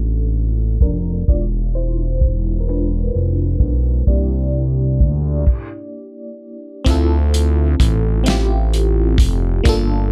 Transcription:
Already playing: A1 A3 A#3 D4 F4 A4
0.36 closed hi-hat
0.81 F1 D4 A#4, kick, closed hi-hat
1.28 E1 G#3 D4 F4 D5, kick, closed hi-hat
1.75 E4 C5, closed hi-hat
2.21 kick, closed hi-hat
2.60 A#4
2.67 G#3 D4 F4 B4, finger snap, closed hi-hat
3.14 F1, closed hi-hat
3.60 B1, kick, closed hi-hat
4.07 C2 A#3 D4 E4 G4 D5, kick, closed hi-hat
4.54 closed hi-hat
5.00 D2, kick, closed hi-hat
5.46 kick, crash
6.85 D2 C4 E4 F4, kick, closed hi-hat
6.91 A4
7.34 closed hi-hat
7.80 A1, kick, closed hi-hat
8.24 C4 E4, closed hi-hat
8.28 F4 G4, snare
8.74 closed hi-hat
9.18 F1, kick, closed hi-hat
9.64 G1 A#3 D4 F4, kick, closed hi-hat
9.69 A4

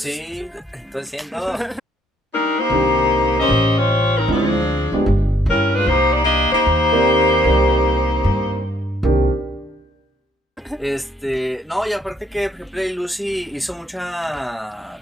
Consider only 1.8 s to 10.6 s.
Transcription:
2.33 G3 D4 D#4 A#4
2.59 A#3 D#4 G4 C5
2.70 C2 D#3 A#3 C4 D4 G4
3.40 C#4 G4 C5 D#5
3.49 A1
3.78 G3 F4 C5 C#5
4.18 G3 C4 D#4 A#4
4.28 D2 F3 G#3 C4 D4 E4
4.32 F3 C4 D4 G#4
4.92 D2 F3 G#3 B3 D4 G4
5.06 G1
5.46 G2 G3 C#4 E4 A#4
5.75 G#3 D4 F4 B4
5.87 C2 A#3 D#4 G4 C5
6.12 A#3 D#4 G4 D5
6.24 A#3 D4 G4 D#5
6.52 A#3 D#4 G4 C5, muted upright bass stroke
6.66 D#2
6.92 D#3 A#3 C4 G4 D5
7.44 C2 D#3 A#3 C4 G4 D5
8.24 G2
9.03 C2 D#3 A#3 C4 D4 G4

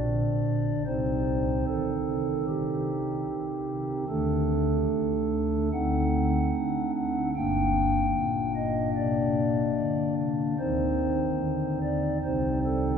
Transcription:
Already playing: D4 D5
0.05 D3
0.86 C2 C3 C4 D#4 C5
1.67 D#3 A4
2.48 C3 G4
3.29 D#3
4.08 D2 D3 A3 D4 A4
4.89 D2
5.73 D2 D3 C4 D#4 F#5
6.56 D4
6.96 F#5
7.36 G1 G2 A#3 D4 G5
8.16 A#2
8.56 D#5
8.96 C3 D5
9.77 D3
10.59 D#2 D#3 C4 D#4 C5
11.41 D3
11.82 D5
12.24 C2 C3 C4 D#4 C5
12.65 A4

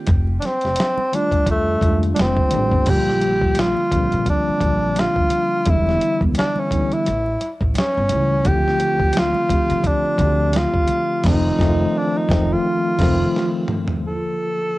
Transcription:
0.07 F1, kick, closed hi-hat, muted conga, low conga
0.27 muted conga
0.40 D4, closed hi-hat, high conga
0.45 C4, snare
0.61 F1, snare, closed hi-hat
0.76 closed hi-hat, muted conga
0.80 snare
0.98 muted conga, high conga
1.12 D#3 G3 A3 D4 F4, closed hi-hat, low conga
1.31 kick, closed hi-hat
1.46 F2 A3, kick, closed hi-hat, muted conga
1.81 F2 D#3 G3 G#3 D4 F4, kick, closed hi-hat
1.90 A3
2.03 closed hi-hat
2.14 D4, closed hi-hat, muted conga, high conga
2.19 F1 C4, snare
2.36 kick, muted conga
2.51 A1 D#3 G3 A3 D4, closed hi-hat, high conga, low conga
2.55 G4
2.72 G1, kick
2.86 A#1 D3 F3 G3 A#3 F4 G4, kick, closed hi-hat, crash, muted conga, low conga
3.07 snare, muted conga
3.21 closed hi-hat, high conga
3.42 kick
3.55 closed hi-hat, muted conga
3.59 F4, snare
3.77 high conga
3.92 A#1 D3 F3 G3 A#3 C4, kick, closed hi-hat, low conga
4.12 A#2, closed hi-hat
4.26 D4, kick, closed hi-hat
4.49 muted upright bass stroke
4.61 A#1 D3 F3 G3 A#3 D4, kick, closed hi-hat, high conga
4.96 F4, snare, closed hi-hat, high conga
5.16 kick, muted conga
5.30 closed hi-hat, high conga, low conga
5.66 E1 D3 E3 G3 B3, kick, closed hi-hat, low conga
5.70 E4
5.87 snare, muted conga
6.01 closed hi-hat, high conga
6.21 E1, kick
6.35 D4, closed hi-hat, muted conga
6.39 snare
6.56 C#4, muted conga, high conga
6.71 D3 E3 G3 B3 E4, kick, closed hi-hat, low conga
6.92 E4, closed hi-hat
7.06 A1, closed hi-hat, muted conga
7.26 muted conga
7.41 closed hi-hat, high conga
7.61 A1, kick
7.74 C#4, closed hi-hat, muted conga, high conga
7.78 snare
7.95 G1, muted conga
8.09 C#2 C#3 E3 G3 A3, closed hi-hat, high conga, low conga
8.13 E4
8.45 D2 D3 F3 A3 C4 E4 G4, kick, closed hi-hat, low conga
8.55 F4
8.68 snare
8.80 closed hi-hat, high conga
9.00 kick
9.13 closed hi-hat, muted conga
9.17 F4, snare
9.34 muted conga, high conga
9.49 D2 D3 F3 A3 C4 G4, kick, closed hi-hat, low conga
9.70 D3, closed hi-hat
9.84 D4, kick, closed hi-hat, muted conga
10.05 muted upright bass stroke, muted conga
10.18 D2 D3 F3 A3 C4, kick, closed hi-hat, high conga
10.23 G4
10.53 F4, snare, closed hi-hat, muted conga, high conga
10.74 kick, muted conga
10.88 closed hi-hat, high conga, low conga
11.24 F1 D#3 F3 A3 C4 D#4, kick, snare, crash
11.33 F4
11.59 F1 D#3 F3 A3 C4, kick, snare
11.68 F4
11.98 D4
12.17 D#4
12.29 F1 D#3 F3 A3 C4, kick, snare
12.52 F4
12.98 F1 D#3 F3 A3 C4, kick, snare, crash
13.36 snare
13.68 mid tom
13.88 floor tom
14.02 D3 F3
14.06 A#3 E4 A4
14.14 F4

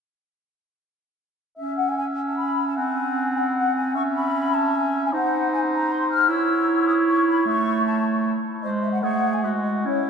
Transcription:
1.57 C#4 E5
1.77 F#5
1.89 G#5
1.97 G#5
2.28 A5
2.37 B5
2.68 A5
2.77 C4 F#5 G#5
3.37 F#5
3.56 F#5
3.75 G#5
3.95 C#4 E5 C#6
4.14 B5
4.53 A5
4.74 G#5
5.05 G#5
5.13 D#4 C5 F#5
5.53 G#5
5.73 A#5
5.91 C6
6.10 F6
6.28 E4 C#5 E6
6.87 D#6
7.07 C#6
7.27 B5
7.45 A3 C#6
7.85 A5
8.63 G#3 C5 D#5
8.82 E5
8.93 F#5
9.02 A3 G#4 F#5
9.33 G#5
9.42 G#3 F#4 E5
9.63 D#5
9.84 C#4 E4 C#5

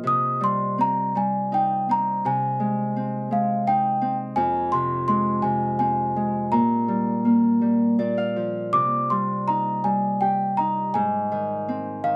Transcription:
Already playing: A#2 F3 F4 D#5 F5 G5
0.04 C3 D#6
0.41 G3 C6
0.78 C4 A#5
1.15 G3 G#5
1.52 D#4 G5
1.89 C4 A#5
2.25 C3 G#5
2.60 G#3
2.96 C4
3.31 G#3 F5
3.67 D#4 G5
4.01 C4
4.36 F2 G#5
4.72 C3 C6
5.08 G#3 C6
5.42 C3 G#5
5.79 C4 G#5
6.16 G#3
6.52 A#2 A#5
6.88 G3
7.25 A#3
7.61 G3
7.99 A#2 D5
8.18 F5
8.36 F3
8.73 C3 D6
9.10 G3 C6
9.48 D#4 A#5
9.84 G3 G#5
10.21 G4 G5
10.57 D#4 A#5
10.94 G#2 G#5
11.32 D#3
11.68 C4
12.04 D#3 F5

